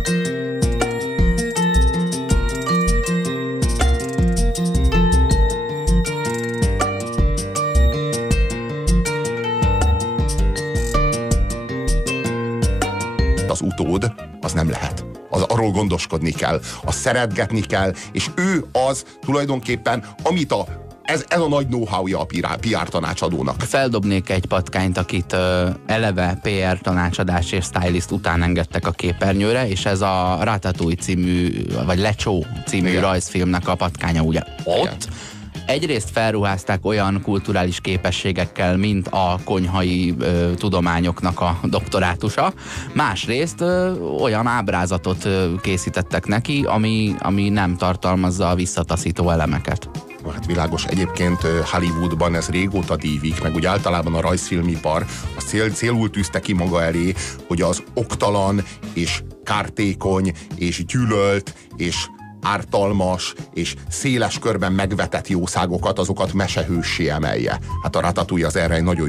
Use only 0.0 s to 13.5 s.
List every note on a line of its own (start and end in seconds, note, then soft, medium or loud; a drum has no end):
0.00 13.49 A#6 medium
0.05 0.23 F3 medium
0.05 0.41 A#4 loud
0.05 0.79 C5 loud
0.05 closed hi-hat medium
0.05 shaker medium
0.25 0.61 C3 loud
0.25 closed hi-hat soft
0.25 shaker soft
0.62 0.98 A#2 loud
0.62 kick loud
0.62 closed hi-hat soft
0.62 shaker medium
0.72 closed hi-hat soft
0.80 1.52 A#4 medium
0.80 snare medium
0.80 closed hi-hat medium
0.80 shaker medium
0.91 closed hi-hat soft
1.00 1.18 C3 medium
1.00 shaker soft
1.18 1.31 D#1 medium
1.18 1.36 F3 medium
1.18 1.54 A#4 medium
1.18 kick loud
1.38 1.48 A#3 medium
1.38 closed hi-hat soft
1.38 shaker medium
1.51 closed hi-hat soft
1.55 1.73 F3 medium
1.55 2.33 A4 medium
1.55 closed hi-hat medium
1.55 shaker medium
1.62 closed hi-hat soft
1.74 1.87 A#1 loud
1.74 1.92 C3 medium
1.74 closed hi-hat soft
1.74 shaker soft
1.81 shaker soft
1.87 shaker soft
1.94 2.11 F3 medium
1.94 shaker soft
2.00 shaker soft
2.06 shaker soft
2.12 2.29 C3 loud
2.12 closed hi-hat soft
2.12 shaker medium
2.29 2.44 F1 loud
2.29 2.48 A#2 medium
2.29 2.66 A#4 loud
2.29 kick loud
2.29 closed hi-hat medium
2.29 shaker medium
2.49 2.68 C3 medium
2.49 closed hi-hat soft
2.49 shaker soft
2.55 closed hi-hat soft
2.62 closed hi-hat soft
2.66 2.86 F3 medium
2.66 3.05 A#4 loud
2.66 3.03 D5 loud
2.66 closed hi-hat soft
2.75 closed hi-hat soft
2.81 closed hi-hat soft
2.87 3.00 F1 medium
2.87 2.99 A#3 medium
2.87 closed hi-hat soft
2.87 shaker medium
3.03 3.24 F3 medium
3.03 3.82 C5 medium
3.03 closed hi-hat medium
3.03 shaker medium
3.25 3.61 C3 loud
3.25 closed hi-hat soft
3.25 shaker soft
3.62 3.98 A#2 loud
3.62 kick loud
3.62 closed hi-hat soft
3.62 shaker medium
3.69 shaker medium
3.75 shaker soft
3.79 3.94 C2 medium
3.79 4.17 A#4 medium
3.79 4.96 F5 loud
3.79 snare medium
3.79 closed hi-hat medium
3.79 shaker medium
3.88 shaker soft
3.94 shaker soft
4.00 4.18 C3 medium
4.00 closed hi-hat soft
4.00 shaker soft
4.04 closed hi-hat soft
4.09 closed hi-hat soft
4.13 closed hi-hat soft
4.18 4.36 F3 medium
4.18 kick loud
4.18 closed hi-hat soft
4.23 closed hi-hat soft
4.28 closed hi-hat soft
4.32 closed hi-hat soft
4.37 4.50 F1 medium
4.37 4.48 A#3 medium
4.37 closed hi-hat soft
4.37 shaker medium
4.55 4.73 F3 medium
4.55 closed hi-hat medium
4.55 shaker medium
4.65 shaker soft
4.74 4.87 C2 medium
4.74 4.92 C3 medium
4.74 kick medium
4.74 closed hi-hat soft
4.74 shaker soft
4.85 shaker soft
4.92 5.06 F1 loud
4.92 5.11 F3 loud
4.92 6.01 A4 loud
5.12 5.25 C2 medium
5.12 5.30 C3 medium
5.12 closed hi-hat soft
5.12 shaker medium
5.30 5.43 G1 loud
5.30 5.49 G2 medium
5.30 5.66 A#4 loud
5.30 kick loud
5.30 closed hi-hat medium
5.30 shaker medium
5.50 5.68 A#2 medium
5.50 closed hi-hat soft
5.50 shaker soft
5.69 5.86 D3 medium
5.87 6.00 G1 loud
5.87 5.98 F3 medium
5.87 closed hi-hat soft
5.87 shaker medium
6.05 6.23 D3 medium
6.05 6.79 A#4 medium
6.05 closed hi-hat medium
6.05 shaker medium
6.25 6.61 A#2 loud
6.25 closed hi-hat soft
6.25 shaker soft
6.29 closed hi-hat soft
6.34 closed hi-hat soft
6.38 closed hi-hat soft
6.44 6.79 A#4 medium
6.44 closed hi-hat soft
6.49 closed hi-hat soft
6.54 closed hi-hat soft
6.58 closed hi-hat soft
6.62 6.98 G2 loud
6.62 kick loud
6.62 closed hi-hat soft
6.62 shaker medium
6.80 7.51 D5 medium
6.80 snare medium
6.80 closed hi-hat medium
6.80 shaker medium
7.00 7.18 A#2 medium
7.00 closed hi-hat soft
7.00 shaker soft
7.07 shaker soft
7.13 shaker soft
7.18 7.31 F1 medium
7.18 7.36 D3 medium
7.18 kick loud
7.38 7.54 G2 loud
7.38 closed hi-hat soft
7.38 shaker medium
7.55 7.73 D3 medium
7.55 8.30 D5 medium
7.55 closed hi-hat medium
7.55 shaker medium
7.75 7.87 C2 loud
7.75 7.92 A#2 medium
7.75 closed hi-hat soft
7.75 shaker soft
7.92 8.11 D3 loud
7.92 8.29 A#4 medium
8.12 8.29 A#2 loud
8.12 closed hi-hat soft
8.12 shaker medium
8.31 8.43 G1 loud
8.31 8.48 G2 medium
8.31 9.05 C5 loud
8.31 kick loud
8.31 closed hi-hat medium
8.31 shaker medium
8.50 8.68 A#2 medium
8.50 closed hi-hat soft
8.50 shaker soft
8.69 8.86 D3 medium
8.87 9.00 G1 loud
8.87 8.98 F3 medium
8.87 closed hi-hat soft
8.87 shaker medium
9.05 9.23 D3 medium
9.05 9.36 A#4 medium
9.05 9.42 A#4 medium
9.05 closed hi-hat medium
9.05 shaker medium
9.24 9.60 A#2 loud
9.24 closed hi-hat soft
9.24 shaker soft
9.37 9.43 A#4 medium
9.44 10.15 A4 medium
9.62 9.98 G2 loud
9.62 kick medium
9.62 closed hi-hat soft
9.81 9.93 D2 medium
9.81 snare medium
9.81 closed hi-hat medium
9.81 shaker medium
10.00 10.18 A#2 medium
10.00 closed hi-hat soft
10.00 shaker soft
10.19 10.36 D3 medium
10.19 kick loud
10.29 shaker medium
10.37 10.50 G1 loud
10.37 10.55 G2 loud
10.37 closed hi-hat soft
10.56 10.74 D3 medium
10.56 10.92 A#4 loud
10.56 shaker medium
10.75 10.92 A#2 medium
10.75 kick medium
10.75 closed hi-hat soft
10.75 shaker soft
10.78 closed hi-hat soft
10.80 closed hi-hat soft
10.82 closed hi-hat soft
10.84 closed hi-hat soft
10.87 closed hi-hat soft
10.89 closed hi-hat soft
10.91 11.06 D1 medium
10.91 11.11 D3 loud
10.91 12.07 D5 loud
10.91 closed hi-hat soft
11.13 11.29 A#2 loud
11.13 closed hi-hat soft
11.13 shaker medium
11.31 11.43 D#1 loud
11.31 11.48 G2 medium
11.31 kick loud
11.31 closed hi-hat medium
11.31 shaker medium
11.50 11.68 A#2 medium
11.50 closed hi-hat medium
11.50 shaker soft
11.69 11.86 C3 medium
11.69 12.04 A#4 medium
11.87 12.00 D#1 loud
11.87 11.98 D#3 medium
11.87 closed hi-hat soft
11.87 shaker medium
12.06 12.23 C3 medium
12.06 12.78 C5 loud
12.06 closed hi-hat medium
12.06 shaker medium
12.24 12.60 A#2 loud
12.24 closed hi-hat soft
12.24 shaker soft
12.62 12.98 G2 loud
12.62 kick loud
12.62 closed hi-hat soft
12.62 shaker medium
12.82 13.49 A#4 loud
12.82 snare medium
12.82 closed hi-hat medium
12.82 shaker medium
13.00 13.18 A#2 medium
13.00 closed hi-hat soft
13.00 shaker soft
13.19 13.31 C2 medium
13.19 13.36 C3 medium
13.19 13.49 A#4 medium
13.19 kick medium
13.37 13.49 G2 loud
13.37 closed hi-hat soft
13.37 shaker medium